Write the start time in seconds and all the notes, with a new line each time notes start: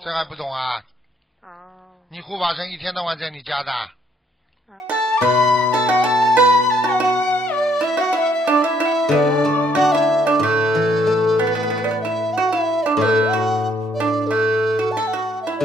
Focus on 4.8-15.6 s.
4.89 A4 A5
5.17 B2 D6
5.21 B4 B5
5.72 A4 A5
5.89 F#4 F#5
6.04 A4 A5
6.37 B4 B5
6.70 A5
6.84 F#4 F#5
6.88 F#5
7.00 F#4 F#5
7.50 D5
7.81 E4 E5
7.97 F#4 F#5
8.02 F#5
8.13 E4 E5
8.18 E5 F#5
8.22 E5
8.30 E5
8.47 D4 D5
8.62 E4 E5
8.78 E4 E5
8.83 E5 F#5
8.92 E5
9.04 E5
9.09 D3 B3 D5
9.15 D5
9.41 A3 D4
9.75 D4 F#4 F#5
9.92 E4 E5
10.26 D4 D5
10.39 A2 A3 A4
10.75 E3
11.07 A3
11.39 B3 B4
11.47 B3
11.55 B3
11.63 B3
11.70 B3
11.78 B3
11.84 B3 D5
11.91 B3
12.01 E4 E5
12.33 F#5
12.37 F#4
12.49 E4 E5
12.83 D4 D5
12.96 A2 A4
13.01 A3
13.28 F#5
13.33 F#4
13.94 D5
14.00 D4
14.27 A3 A4
14.79 F#4
14.92 A5
14.97 A4
15.07 F#5
15.13 F#4
15.42 E5
15.47 E4
15.58 D3 D5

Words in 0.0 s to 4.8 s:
这还不懂啊？哦你护法神一天到晚在你家的，啊